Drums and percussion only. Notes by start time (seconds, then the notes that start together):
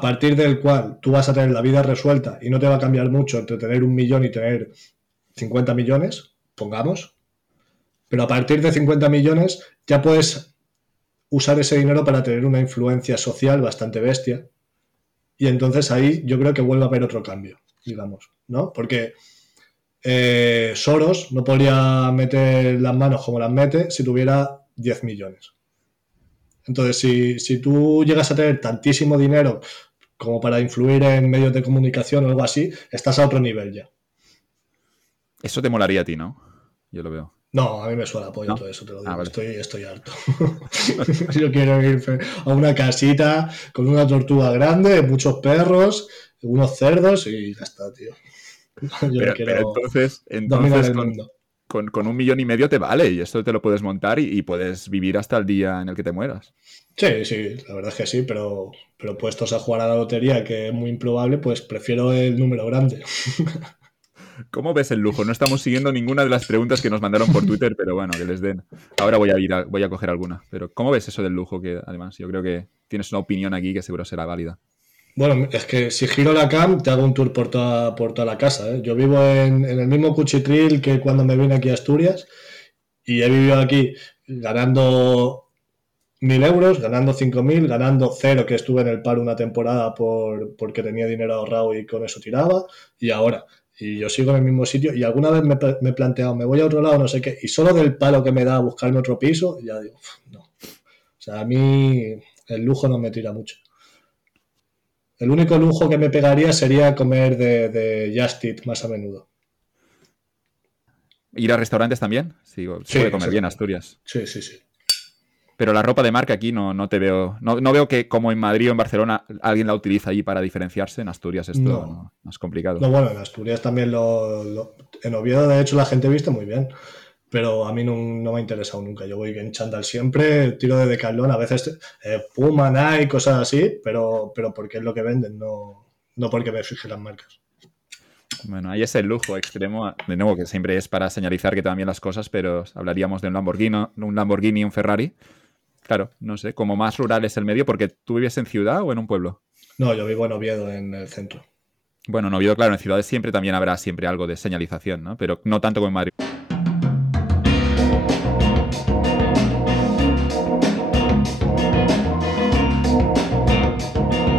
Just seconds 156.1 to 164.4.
156.19 snare
156.50 high tom
156.66 high tom
156.82 mid tom
157.14 floor tom
157.30 floor tom
157.45 kick, crash
157.63 snare
157.77 closed hi-hat
157.93 kick
158.09 snare, closed hi-hat
158.40 kick, closed hi-hat
158.56 kick
158.72 closed hi-hat
158.88 kick
159.04 closed hi-hat
159.20 kick
159.35 snare, closed hi-hat
159.67 snare, open hi-hat
159.98 closed hi-hat
160.16 snare
160.30 closed hi-hat
160.62 snare, closed hi-hat
160.93 kick, closed hi-hat
161.09 kick
161.25 closed hi-hat
161.41 kick
161.57 closed hi-hat
161.73 kick
161.88 snare, closed hi-hat
162.20 open hi-hat
162.52 kick, closed hi-hat
162.69 snare
162.84 closed hi-hat
163.00 kick
163.15 snare, closed hi-hat
163.47 kick, closed hi-hat
163.63 kick
163.79 closed hi-hat
163.95 kick
164.12 closed hi-hat
164.27 kick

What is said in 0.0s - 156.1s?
partir del cual tú vas a tener la vida resuelta y no te va a cambiar mucho entre tener un millón y tener 50 millones, pongamos. Pero a partir de 50 millones ya puedes usar ese dinero para tener una influencia social bastante bestia. Y entonces ahí yo creo que vuelve a haber otro cambio, digamos, ¿no? Porque eh, Soros no podría meter las manos como las mete si tuviera 10 millones. Entonces, si, si tú llegas a tener tantísimo dinero como para influir en medios de comunicación o algo así, estás a otro nivel ya. Eso te molaría a ti, ¿no? Yo lo veo. No, a mí me suena apoyo todo eso, te lo digo. Ah, estoy, estoy harto. Yo quiero ir a una casita con una tortuga grande, muchos perros, unos cerdos y ya está, tío. Yo pero, quiero entonces, entonces con, con, un millón y medio te vale y esto te lo puedes montar y, puedes vivir hasta el día en el que te mueras. Sí, sí, la verdad es que sí, pero, pero puestos a jugar a la lotería, que es muy improbable, pues prefiero el número grande. ¿Cómo ves el lujo? No estamos siguiendo ninguna de las preguntas que nos mandaron por Twitter, pero bueno, que les den. Ahora voy a ir voy a coger alguna. Pero ¿cómo ves eso del lujo? Que además yo creo que tienes una opinión aquí que seguro será válida. Bueno, es que si giro la cam, te hago un tour por toda, por toda la casa. ¿eh? Yo vivo en, el mismo cuchitril que cuando me vine aquí a Asturias y he vivido aquí ganando mil euros, ganando cinco mil, ganando cero, que estuve en el paro una temporada por, porque tenía dinero ahorrado y con eso tiraba, y ahora y yo sigo en el mismo sitio y alguna vez me, he planteado, me voy a otro lado, no sé qué, y solo del palo que me da buscarme otro piso, ya digo, no. O sea, a mí el lujo no me tira mucho. El único lujo que me pegaría sería comer de, de Just Eat más a menudo. ¿Ir a restaurantes también? Sí, sí puede comer bien Asturias. Sí, sí, sí. Pero la ropa de marca aquí no, no te veo. No, veo que como en Madrid o en Barcelona alguien la utiliza ahí para diferenciarse. En Asturias esto no. es complicado. No, bueno, en Asturias también lo, En Oviedo, de hecho, la gente viste muy bien. Pero a mí no, me ha interesado nunca. Yo voy en chándal siempre, tiro de decalón, a veces eh, Puma, Nike, cosas así, pero, pero porque es lo que venden, no, no porque me fije las marcas. Bueno, ahí es el lujo extremo, de nuevo, que siempre es para señalizar que también las cosas, pero hablaríamos de un Lamborghini, un Lamborghini y un Ferrari. Claro, no sé, como más rural es el medio, porque tú vives en ciudad o en un pueblo. No, yo vivo en Oviedo, en el centro. Bueno, en Oviedo, claro, en ciudades siempre también habrá siempre algo de señalización, ¿no? Pero no tanto como en Madrid